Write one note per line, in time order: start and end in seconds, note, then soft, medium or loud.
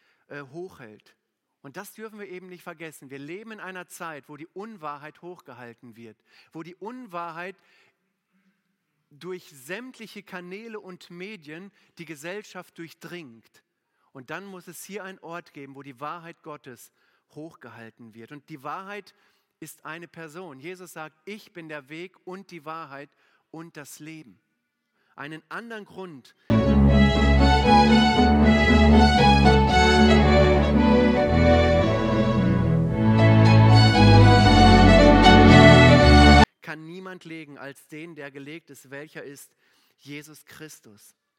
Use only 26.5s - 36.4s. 26.50 26.60 A1 medium
26.50 26.60 A2 medium
26.50 26.64 A3 medium
26.50 26.56 E4 medium
26.50 26.65 F#4 medium
26.50 26.63 C#5 medium
26.63 27.08 C#2 medium
26.63 27.09 C#2 medium
26.63 26.73 A3 medium
26.63 26.73 C#4 medium
26.88 26.98 A3 medium
26.88 26.98 C#4 medium
26.88 27.36 G#4 medium
26.88 27.36 E5 medium
27.14 27.60 C#2 medium
27.14 27.23 A3 medium
27.14 27.23 C#4 medium
27.38 27.48 A3 medium
27.38 27.48 C#4 medium
27.38 27.66 A4 medium
27.38 27.64 F#5 loud
27.65 28.11 D2 medium
27.65 27.74 A3 medium
27.65 27.74 B3 medium
27.65 27.91 B4 medium
27.65 27.91 G#5 loud
27.91 28.00 A3 medium
27.91 28.00 B3 medium
27.91 28.17 A4 medium
27.91 28.16 F#5 medium
28.17 28.62 D2 medium
28.17 28.25 G#3 medium
28.17 28.25 B3 medium
28.42 28.50 G#3 medium
28.42 28.50 B3 medium
28.42 28.90 G#4 medium
28.42 28.90 E5 loud
28.67 29.13 D2 medium
28.67 28.76 G#3 medium
28.67 28.75 B3 medium
28.92 29.00 G#3 medium
28.92 29.00 B3 medium
28.92 29.01 A4 medium
28.92 29.18 F#5 loud
29.18 29.64 C#2 medium
29.18 29.26 E3 medium
29.18 29.26 A3 medium
29.18 29.27 B4 medium
29.18 29.44 G#5 loud
29.44 29.52 E3 medium
29.44 29.52 A3 medium
29.44 29.68 A4 medium
29.44 29.52 F#5 loud
29.69 31.24 D2 medium
29.69 31.25 D2 medium
29.69 30.18 F#3 medium
29.69 30.18 A3 medium
29.69 30.08 A4 medium
29.69 30.08 F#5 loud
30.08 30.22 G#4 medium
30.08 30.14 E5 medium
30.21 30.74 F#3 medium
30.21 30.74 A3 medium
30.21 30.62 F#4 medium
30.21 30.61 D5 medium
30.61 30.75 E4 medium
30.61 30.68 C#5 medium
30.74 31.27 F#3 medium
30.74 31.29 B3 medium
30.74 31.14 D4 medium
30.74 31.15 B4 medium
31.15 31.20 F#4 medium
31.15 31.28 D5 medium
31.28 32.67 E1 medium
31.28 31.76 E2 medium
31.28 31.80 E3 medium
31.28 31.80 A3 medium
31.28 31.81 F#4 medium
31.28 31.82 D5 loud
31.81 32.08 A2 medium
31.81 32.35 E3 medium
31.81 32.35 A3 medium
31.81 32.63 E4 medium
31.81 32.64 C#5 medium
32.10 32.18 G#2 medium
32.36 32.63 F#2 medium
32.36 32.69 E3 medium
32.36 32.70 G#3 medium
32.64 32.90 E2 medium
32.89 33.91 A1 medium
32.89 33.91 A2 medium
32.89 33.90 E3 medium
32.89 33.90 C#4 medium
32.89 33.91 E4 medium
32.89 33.91 A4 medium
33.18 33.26 E5 medium
33.44 33.52 G#5 loud
33.71 33.95 F#5 loud
33.95 34.46 G#1 medium
33.95 34.46 G#2 medium
33.95 34.46 E3 medium
33.95 34.46 B3 medium
33.95 34.45 E4 medium
33.95 34.46 B4 medium
33.95 34.21 G#5 loud
34.21 34.84 F#5 loud
34.45 35.47 F#1 loud
34.45 35.47 F#2 medium
34.45 34.97 A3 medium
34.45 34.98 D4 medium
34.45 34.96 F#4 medium
34.45 34.96 A4 medium
34.87 34.99 E5 loud
34.97 35.99 A3 medium
34.97 35.99 D4 loud
34.97 35.98 F#4 loud
34.97 35.98 A4 loud
34.97 35.06 D5 loud
35.24 35.32 F#5 loud
35.49 36.00 E1 medium
35.49 36.01 E2 medium
35.49 35.87 E5 loud
35.89 36.01 D5 loud
36.00 36.44 D2 medium
36.00 36.44 D2 loud
36.00 36.44 A3 loud
36.00 36.44 D4 loud
36.00 36.44 F#4 loud
36.00 36.44 A4 loud
36.00 36.39 F#5 loud
36.39 36.44 A5 loud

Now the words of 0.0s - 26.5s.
äh, hochhält. Und das dürfen wir eben nicht vergessen. Wir leben in einer Zeit, wo die Unwahrheit hochgehalten wird, wo die Unwahrheit durch sämtliche Kanäle und Medien die Gesellschaft durchdringt. Und dann muss es hier einen Ort geben, wo die Wahrheit Gottes hochgehalten wird. Und die Wahrheit ist eine Person. Jesus sagt, ich bin der Weg und die Wahrheit und das Leben. Einen anderen Grund